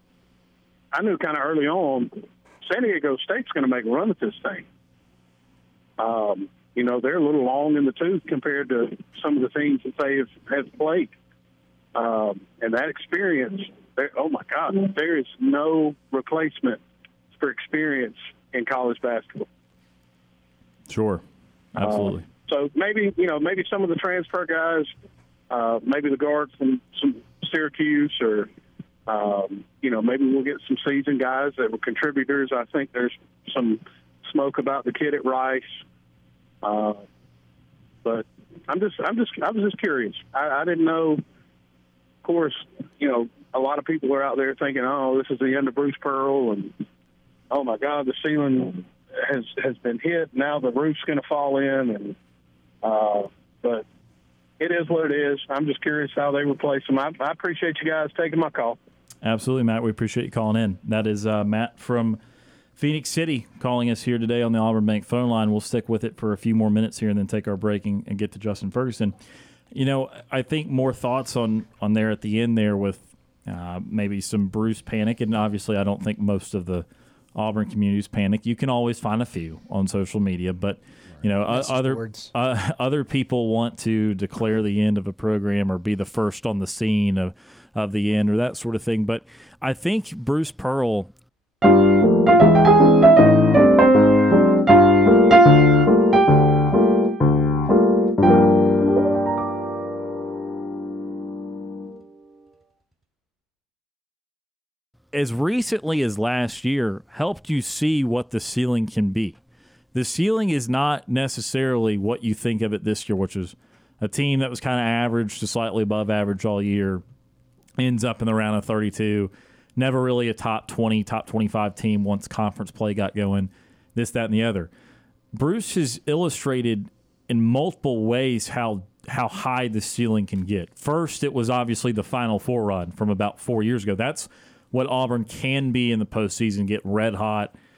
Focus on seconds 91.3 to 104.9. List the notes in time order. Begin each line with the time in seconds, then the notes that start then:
91.62 G2 G3 F4 F5
92.02 F3 G3 A3 A#3
92.27 F4 F5
92.40 E2 G#3 E4 E5
92.55 G5
92.65 G#4 G#5
92.80 E3 G#3 C4 D4
93.02 E4 E5
93.17 A1 A2 D#4 D#5
93.54 G3 A3 C4 D4 D5
93.79 C4 C5
93.94 G#2
94.31 F#3 G#3 C4 D4
94.67 G2 F4 F5
95.06 G3 A3 A#3 F4
95.31 F4 F5
95.45 D2 D3
95.87 G3 A3 A#3 F4
96.13 G4 G5
96.28 D2 D3
96.72 G3 A3 A#3 F4
97.20 D2
97.69 G3 A3 A#3 F4
98.18 G2
98.22 F3 G3 G5
98.30 A#3
98.80 D4
98.88 G4
98.96 A#4
99.05 D5
99.15 G5
99.26 A#5
99.38 D6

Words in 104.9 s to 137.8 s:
as recently as last year helped you see what the ceiling can be. The ceiling is not necessarily what you think of it this year, which is a team that was kind of average to slightly above average all year, ends up in the round of 32. Never really a top 20, top 25 team once conference play got going, this, that, and the other. Bruce has illustrated in multiple ways how how high the ceiling can get. First, it was obviously the Final Four run from about four years ago. That's what Auburn can be in the postseason, get red hot,